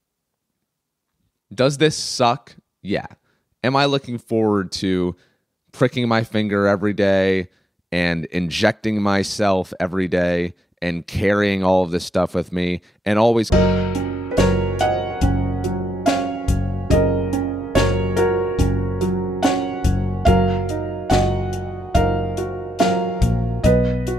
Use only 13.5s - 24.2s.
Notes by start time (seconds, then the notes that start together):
13.52 F#1 F#3 A#4 D#5, kick, crash
13.95 C#4, closed hi-hat
14.31 B4
14.37 F#1 F#3 A#4 C#5, snare, closed hi-hat
14.79 D#5 F#5, closed hi-hat
15.21 F#1 C#4, kick, closed hi-hat
15.64 F#3, closed hi-hat
16.06 C#4 C#5 F5, snare, closed hi-hat
16.48 F#1, kick, closed hi-hat
16.90 F#1 C#3 A#4 D#5, kick, closed hi-hat
17.33 C#4, closed hi-hat
17.75 F#1 F#3 A#4 C#5, snare, closed hi-hat
18.16 F#4 A#4, closed hi-hat
18.59 F#1 C#4, kick, closed hi-hat
19.01 F#3, closed hi-hat
19.43 C#4 C#5 F#5, snare, closed hi-hat
19.84 F#1, kick, closed hi-hat
20.25 F#1 F#3 A#4 F5, kick, closed hi-hat
20.69 D#4, closed hi-hat
21.10 F#1 F#4 D#5 F#5, snare, closed hi-hat
21.53 closed hi-hat
21.94 F#1 D#4 A#4 F5, kick, closed hi-hat
22.37 F#4, closed hi-hat
22.79 F#3 A#4 F5, snare, closed hi-hat
23.21 A#1, kick, closed hi-hat
23.64 B1 B3 B4 D#5, kick, closed hi-hat
24.07 F#4, closed hi-hat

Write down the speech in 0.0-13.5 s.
Does this suck? Yeah. Am I looking forward to pricking my finger every day and injecting myself every day and carrying all of this stuff with me and always